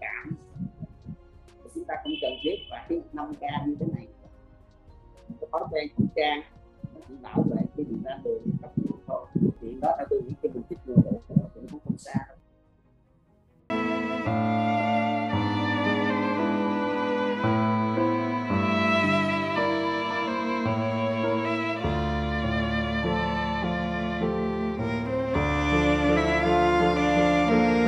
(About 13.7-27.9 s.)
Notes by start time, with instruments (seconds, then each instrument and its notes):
Already playing: grand piano A2 E3 A3 E4 C5, cello B3, violin E4 E5
13.72 grand piano A3
14.25 grand piano A2, cello A3, violin D4 F5
14.80 cello A3, grand piano D4 D5
15.31 grand piano G#2, cello B3, violin D4 D5
15.86 grand piano G#3
16.10 violin C5
16.36 cello G#3, grand piano B3 E4 B4, violin B4
16.90 cello G#3, grand piano B3
17.42 grand piano A2, cello A3, violin E4
17.95 cello B3, grand piano E4 C5
18.49 grand piano G2, cello A3, violin E5
19.02 grand piano D3, cello G3
19.55 cello A#3, grand piano A#3 E4 D5, violin D5
20.10 grand piano A#3
20.27 violin C5
20.65 grand piano A2, violin C#5
21.23 grand piano E4 A#4
21.44 violin E5
21.83 grand piano D2, cello A3, violin F4 D5
22.44 grand piano A2
23.04 grand piano F3 F4 A4, violin A4
23.63 grand piano F3, violin F4
24.21 grand piano F3 F4 A4, violin G4
24.78 grand piano A2, cello A#3, violin A#4
25.06 cello C4, violin C5
25.34 grand piano D2, cello D4, violin D5 F5
25.72 grand piano F3 D4 A4
26.08 grand piano F3 D4 A4
26.17 cello E4, violin E5
26.43 grand piano F3 D4 A4, cello F4, violin F5
26.80 grand piano F3 D4 A4
26.96 cello D4, violin D5
27.15 grand piano F3 D4 A4
27.48 grand piano F3 D4 A4, cello A#3, violin A#4